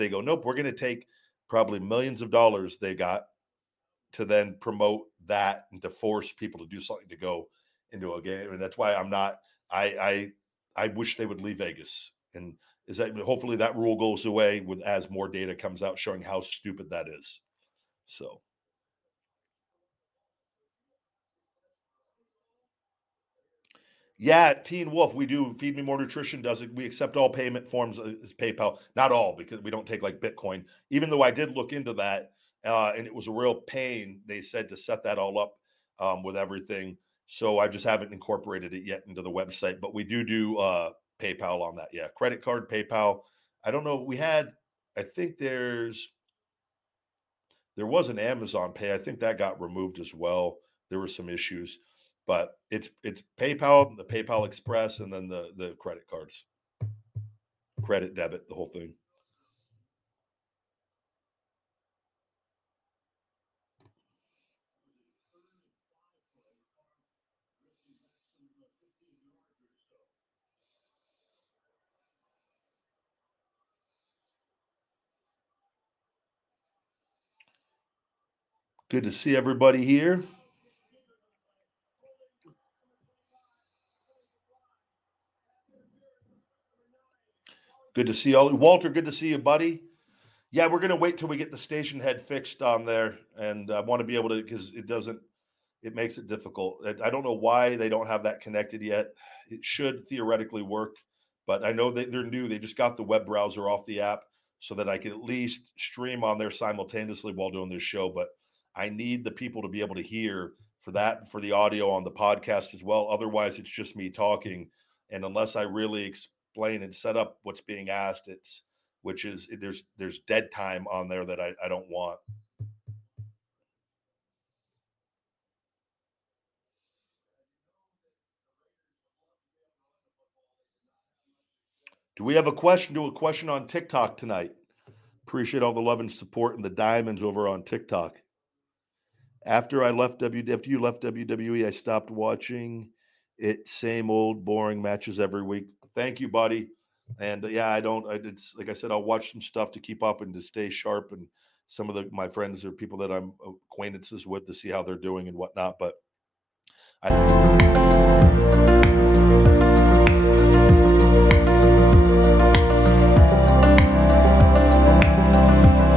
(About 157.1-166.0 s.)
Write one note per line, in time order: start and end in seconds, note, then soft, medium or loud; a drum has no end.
157.10 158.19 F1 medium
157.10 157.13 E3 medium
157.10 157.22 E3 medium
157.10 157.44 F3 medium
157.10 157.60 A3 medium
157.10 157.75 C4 loud
157.10 158.18 E4 medium
157.10 158.18 A4 medium
157.10 158.18 C5 medium
157.28 157.43 E3 medium
157.28 shaker medium
157.44 157.53 F3 medium
157.60 157.74 A3 medium
157.60 finger snap medium
157.60 kick loud
157.75 157.84 C4 loud
157.91 158.00 E3 medium
157.91 shaker medium
158.06 158.15 E3 medium
158.21 163.13 A#1 medium
158.21 158.36 F3 medium
158.21 163.12 D4 medium
158.21 163.13 A#4 medium
158.21 165.96 D5 medium
158.21 kick medium
158.37 158.46 A#3 medium
158.52 158.67 D4 medium
158.52 shaker medium
158.68 158.77 F4 loud
158.83 158.92 F3 medium
158.83 finger snap medium
158.83 kick medium
158.99 159.08 F3 medium
159.14 159.29 F3 medium
159.14 shaker medium
159.30 159.39 A#3 medium
159.45 159.60 D4 medium
159.45 kick medium
159.61 159.70 F4 loud
159.76 159.85 F3 medium
159.76 shaker medium
159.92 160.01 F3 medium
160.07 160.22 F3 medium
160.07 finger snap loud
160.07 kick loud
160.23 160.32 A#3 medium
160.38 160.53 D4 medium
160.38 shaker medium
160.54 160.63 F4 loud
160.69 160.78 F3 medium
160.69 kick loud
160.85 160.93 F3 medium
161.00 161.15 F3 medium
161.00 shaker medium
161.16 161.24 A#3 medium
161.31 161.46 D4 medium
161.31 finger snap loud
161.31 kick medium
161.47 161.55 F4 loud
161.62 161.71 F3 medium
161.62 shaker medium
161.78 161.86 F3 medium
161.93 162.08 F3 medium
161.93 kick loud
162.08 162.17 A#3 medium
162.24 162.39 D4 medium
162.24 shaker medium
162.39 162.54 F4 loud
162.55 162.69 A#4 medium
162.55 finger snap loud
162.55 kick medium
162.70 162.85 D4 loud
162.85 162.94 F3 loud
162.85 shaker medium
163.01 163.10 F5 medium
163.16 165.96 C2 loud
163.16 163.31 E3 medium
163.16 165.96 G3 medium
163.16 165.96 E4 medium
163.16 165.96 C5 medium
163.16 kick loud
163.32 163.41 G3 medium
163.47 163.62 C4 medium
163.47 shaker medium
163.63 163.72 D4 loud
163.78 163.93 C4 medium
163.78 finger snap loud
163.78 kick loud
163.94 164.03 E3 medium
164.09 164.24 E3 medium
164.09 shaker medium
164.25 164.34 G3 medium
164.40 164.55 C4 medium
164.40 kick loud
164.55 164.64 D4 loud
164.71 164.86 C4 medium
164.71 shaker medium
164.87 164.95 E3 medium
165.02 165.17 E3 medium
165.02 finger snap loud
165.02 kick loud
165.18 165.26 G3 medium
165.33 165.48 C4 medium
165.33 shaker medium
165.49 165.57 D4 loud
165.64 165.79 C4 medium
165.64 kick loud
165.79 165.88 E3 medium